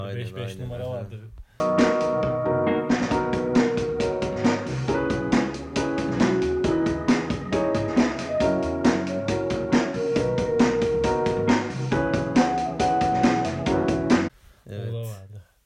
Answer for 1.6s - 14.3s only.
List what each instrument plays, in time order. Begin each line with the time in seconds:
Already playing: upright bass F#2, upright piano B2, tonewheel organ D#3 B3 F#4 A#4, vibraphone D#5, glockenspiel D#6
1.78 clean electric guitar A#3 D#4 F#4 A#4, upright piano B3 D#4 F#4 A#4, snare, closed hi-hat
2.01 upright bass D#2, closed hi-hat
2.12 upright bass B1
2.23 upright bass B2, kick
2.44 upright bass F#1, upright piano B3 D#4 F#4 A#4
2.67 clean electric guitar A#3 D#4 F#4 A#4
2.89 upright bass A#1, snare
3.00 upright bass A#1, snare
3.10 upright bass B1, upright piano B2 B3 D#4 F#4 A#4, tonewheel organ D#3 B3 F#4 A#4, kick, closed hi-hat
3.33 upright bass A#1, vibraphone B4, kick, closed hi-hat
3.55 upright bass B1, clean electric guitar F#3 B3 D#4 A#4, vibraphone A#4, snare, closed hi-hat
3.77 kick, closed hi-hat
3.89 upright bass C#2
3.99 upright piano B3 D#4 F#4 A#4, vibraphone C#5, kick, closed hi-hat
4.22 upright bass D#2, kick, closed hi-hat
4.32 upright bass G#1, snare
4.44 clean electric guitar F#3 B3 D#4 A#4, snare, closed hi-hat
4.66 upright bass C2, snare, open hi-hat
4.88 upright bass C#2, upright piano C#3 C#4 E4 G#4 A#4, tonewheel organ C#3 C#4 G#4, kick, closed hi-hat
4.94 upright piano B4
5.10 upright bass B1, kick, closed hi-hat
5.32 upright bass C#2, clean electric guitar G#3 C#4 E4 B4, snare, closed hi-hat
5.54 closed hi-hat
5.65 upright bass D#2
5.76 upright piano C#4 D#4 G#4 B4, kick, closed hi-hat
5.81 upright piano E4
5.98 upright bass E2, kick, closed hi-hat
6.08 upright bass B1, snare
6.20 clean electric guitar G#3 C#4 E4 B4, vibraphone F#4, snare, closed hi-hat
6.42 upright bass D#2, closed hi-hat
6.64 upright bass E2, upright piano E3 D#4 E4 G#4 A#4, tonewheel organ B3 D#5, vibraphone E4, kick, closed hi-hat
6.71 upright piano B4
6.86 upright bass D#2, kick, closed hi-hat
7.08 upright bass E2, clean electric guitar B3 D#4 G#4 B4, snare, closed hi-hat
7.30 kick, closed hi-hat
7.41 upright bass F#2
7.52 upright piano D#4 E4 G#4 C#5, kick, closed hi-hat
7.74 upright bass G#2, kick, closed hi-hat
7.85 upright bass C#2, snare
7.96 clean electric guitar B3 D#4 G#4 B4, vibraphone E5, snare, closed hi-hat
8.09 snare
8.19 upright bass F2, snare, closed hi-hat
8.29 vibraphone D#5
8.40 upright bass F#2, upright piano C#4 E4 F#4 A#4, tonewheel organ C#4 F#4 A#4, kick, closed hi-hat
8.44 vibraphone E5
8.62 upright bass E2, closed hi-hat
8.84 upright bass F#2, clean electric guitar F#3 C#4 E4 A#4, snare, closed hi-hat
9.07 vibraphone C#5, closed hi-hat
9.17 upright bass G#2
9.27 upright piano C#4 E4 F#4 A#4, kick, closed hi-hat
9.50 upright bass A#2, kick, closed hi-hat
9.60 upright bass D#2
9.72 clean electric guitar F#3 C#4 E4 A#4, snare, closed hi-hat
9.94 upright bass A#1, vibraphone A#4, open hi-hat
10.15 upright bass B1, upright piano B2 B3 D#4 F#4 A#4, tonewheel organ D#3 B3, vibraphone B4, kick, closed hi-hat
10.38 upright bass A#1, kick, closed hi-hat
10.46 vibraphone A#4
10.59 upright bass B1, clean electric guitar A#3 D#4 F#4 A#4, snare, closed hi-hat
10.81 kick, closed hi-hat
10.93 upright bass C#2
11.03 upright piano B3 D#4 F#4 A#4, kick, closed hi-hat
11.26 upright bass D#2, kick, closed hi-hat
11.37 upright bass G#1
11.48 clean electric guitar A#3 D#4 F#4 A#4, snare, closed hi-hat
11.60 snare
11.70 upright bass C2, open hi-hat
11.91 upright bass C#2, upright piano C#3 C#4 E4 G#4 B4, tonewheel organ E3 C#4 G#4, kick, closed hi-hat
12.14 upright bass B1, kick, closed hi-hat
12.35 upright bass C#2, clean electric guitar B3 E4 G#4 B4, vibraphone F#5, snare, closed hi-hat
12.57 closed hi-hat
12.66 upright bass D#2, vibraphone E5
12.79 upright piano C#4 D#4 G#4 B4, vibraphone F#5, kick, closed hi-hat
12.85 upright piano E4
13.01 upright bass E2, kick, closed hi-hat
13.12 upright bass B1, snare
13.23 clean electric guitar B3 E4 G#4 B4, snare, closed hi-hat
13.35 snare
13.44 upright bass F1, vibraphone E5, snare, closed hi-hat
13.66 upright bass F#1, tonewheel organ E3 F#4, upright piano C#4 E4 F#4 A#4, kick, closed hi-hat
13.72 upright piano B4
13.88 upright bass E1, kick, closed hi-hat
14.10 upright bass F#1, clean electric guitar B3 E4 F#4 B4, snare, closed hi-hat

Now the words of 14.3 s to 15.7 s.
Evet. O da vardı.